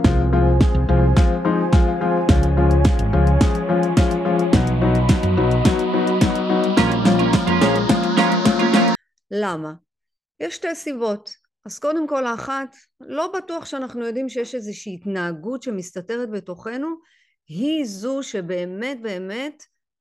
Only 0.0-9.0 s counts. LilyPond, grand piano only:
<<
  \new Staff \with { instrumentName = "Grand piano" } { \time 4/4 \key bes \minor \tempo 4 = 107 r2 r8 c'''8 aes''16 f''8. | r1 | r1 | r1 | }
  \new Staff \with { instrumentName = "Grand piano" } { \time 4/4 \key bes \minor <f aes c' f'>16 r16 <f aes c' f'>16 r16 <f aes c' aes'>16 r16 <f aes c' f'>16 r16 <f aes c' f'>16 r16 <f aes c' ees'>16 r16 <f aes c' f'>16 r16 <f aes c' f'>16 r16 | <f aes des' f'>16 r16 <f aes des' f'>16 r16 <f aes des' f'>16 r16 <f aes des' f'>16 r16 <f aes des' aes'>16 r16 <f aes des' f'>16 r16 <f aes des' f'>16 r16 <f aes des' f'>16 r16 | <fis b dis' fis'>16 r16 <fis b dis' fis'>16 r16 <fis b dis' fis'>16 r16 <fis b dis' fis'>16 r16 <fis b dis' fis'>16 r16 <fis b dis' fis'>16 r16 <fis b dis' fis'>16 r16 <fis b dis' fis'>16 r16 | <f bes des' f'>16 r16 <f bes des' f'>16 r16 <f bes des' f'>16 r16 <f bes des' aes'>16 r16 <f bes des' f'>16 r16 <f bes des' f'>16 r16 <f bes des' f'>16 r16 <f bes des' f'>16 r16 | }
>>